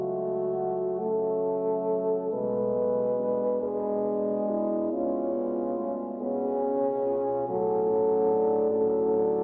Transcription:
Already playing: F#3 A3 F#4
1.00 A3 C#4 A4
2.32 B2 G#3 B4
2.75 B3
3.19 D4
3.63 G#3 G#4
4.51 E4
4.92 C#4 F4
5.34 B3
5.77 A3
6.20 B3 C#4 G#4
6.64 C#4
7.06 F4
7.48 A2 F#3 F#4 A4
7.89 C#4
8.31 D4
8.71 F#3 C#4 A4
9.16 D4

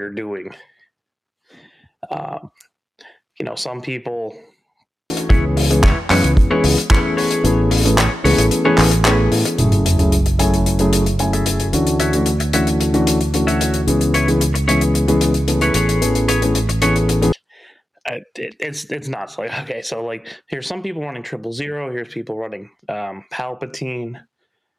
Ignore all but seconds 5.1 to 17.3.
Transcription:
Already playing: E3 A3 C#4 D4 F#4
5.17 closed hi-hat
5.29 C#2 E3 G#3 B3 C#4 E4 G#4 B4 C#5, kick, closed hi-hat
5.57 muted clean electric guitar stroke, open hi-hat
5.70 E3 G#3 B3 C#4 G#4, closed hi-hat
5.83 E4 B4 C#5, kick, clap, closed hi-hat
6.09 F#2 E3 G#3 B3 C#4 E4 G#4 B4 C#5, clap, open hi-hat
6.24 C#2, closed hi-hat
6.37 kick, closed hi-hat
6.50 E3 G#3 B3 C#4 E4 G#4 B4 C#5
6.64 C#2, open hi-hat
6.77 muted clean electric guitar stroke, closed hi-hat
6.90 E3 A3 B3 C#4 E4 G#4 B4 C#5, kick, clap, closed hi-hat
7.17 G#4 B4 C#5, open hi-hat
7.31 closed hi-hat
7.43 A1 E3 A3 B3 C#4 G#4, closed hi-hat
7.71 muted clean electric guitar stroke, open hi-hat
7.84 E3 A3 B3 C#4 G#4, closed hi-hat
7.97 G#4 B4 C#5, clap, closed hi-hat
8.24 C#2 E3 A3 B3 C#4 G#4 B4 C#5, open hi-hat
8.38 A1, closed hi-hat
8.51 closed hi-hat
8.64 E3 A3 B3 C#4 G#4 B4 C#5
8.78 A1, clap, open hi-hat
8.91 muted clean electric guitar stroke, closed hi-hat
9.05 E3 A3 B3 C#4 G#4 B4 C#5, clap, closed hi-hat
9.32 A2, open hi-hat
9.45 closed hi-hat
9.58 F#1 F#3 A3 C#4 E4 G#4, closed hi-hat, sub drop
9.72 closed hi-hat
9.85 G#4 A4 E5, closed hi-hat
9.99 F#3 A3 C#4 E4 G#4, closed hi-hat
10.12 muted clean electric guitar stroke, closed hi-hat
10.26 muted clean electric guitar stroke, closed hi-hat
10.39 F#3 A3 C#4 E4 G#4 A4 E5 G#5, closed hi-hat
10.54 closed hi-hat
10.66 muted clean electric guitar stroke, closed hi-hat
10.79 F#3 A3 C#4 E4 G#4, closed hi-hat
10.93 closed hi-hat
11.06 closed hi-hat
11.19 F#3 A3 C#4 E4 G#5, closed hi-hat
11.33 G#4 A4 E5, closed hi-hat
11.46 closed hi-hat
11.60 closed hi-hat
11.73 D2 E3 A3 C#4 D4 F#4, closed hi-hat
11.87 closed hi-hat
12.00 F#4 C#5 E5, closed hi-hat
12.13 E3 A3 C#4 D4 F#4, closed hi-hat
12.26 muted clean electric guitar stroke, closed hi-hat
12.40 muted clean electric guitar stroke, closed hi-hat
12.53 E3 A3 C#4 D4 F#4 C#5 E5, closed hi-hat
12.67 closed hi-hat
12.80 muted clean electric guitar stroke, closed hi-hat
12.94 E3 A3 C#4 D4 F#4, closed hi-hat
13.07 closed hi-hat
13.21 closed hi-hat
13.33 E3 A3 C#4 D4 F#4, closed hi-hat
13.47 F#4 C#5 E5, closed hi-hat
13.61 closed hi-hat
13.74 closed hi-hat
13.87 C#2 E3 G#3 B3 C#4 G#4, closed hi-hat
14.01 closed hi-hat
14.14 E4 B4 C#5, closed hi-hat
14.28 E3 G#3 B3 C#4 G#4, closed hi-hat
14.41 muted clean electric guitar stroke, closed hi-hat
14.54 muted clean electric guitar stroke, closed hi-hat
14.68 E3 G#3 B3 C#4 E4 G#4 B4 C#5, closed hi-hat
14.81 closed hi-hat
14.94 muted clean electric guitar stroke, closed hi-hat
15.08 E3 G#3 B3 C#4 G#4, closed hi-hat
15.21 closed hi-hat
15.34 closed hi-hat
15.47 E3 A3 B3 C#4 G#4, closed hi-hat
15.61 E4 B4 C#5, closed hi-hat
15.74 A1 G#4 B4 C#5, closed hi-hat
15.89 closed hi-hat
16.01 E3 A3 B3 C#4 G#4, closed hi-hat
16.15 closed hi-hat
16.28 G#4 B4 C#5, closed hi-hat
16.42 E3 A3 B3 C#4 G#4, closed hi-hat
16.55 muted clean electric guitar stroke, closed hi-hat
16.69 muted clean electric guitar stroke, closed hi-hat
16.81 E3 A3 B3 C#4 G#4 B4 C#5, closed hi-hat
16.96 closed hi-hat
17.09 muted clean electric guitar stroke, closed hi-hat
17.22 E3 A3 B3 C#4 G#4, closed hi-hat

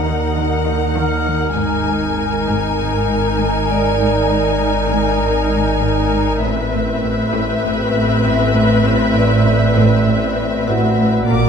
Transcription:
Already playing: D#2 D#4 A#4 F#5
0.06 D#3
0.36 D#3
0.65 D#3
0.96 D#3 F6
1.26 D#3
1.56 G#1 G#2 D#4 A#4 G#5
1.88 G#2
2.17 G#2
2.48 G#2
2.78 G#2
3.08 G#2
3.38 G#2
3.69 G#2 D5
4.00 G#2
4.29 G#2
4.60 G#2
4.90 G#2
5.21 G#2 A#4
5.51 G#2
5.81 G#2
6.11 G#2
6.42 A1 A2 C4 B4 E5
6.72 A2
7.02 A2
7.32 A2
7.64 A2
7.93 A2
8.24 A2
8.53 A2
8.84 A2
9.14 A2 D5
9.45 A2
9.75 A2
10.07 A2
10.37 A2
10.68 A2 F#4 F#5
10.97 A2
11.27 A#1 A#2 A#3 A#4 D5 D6

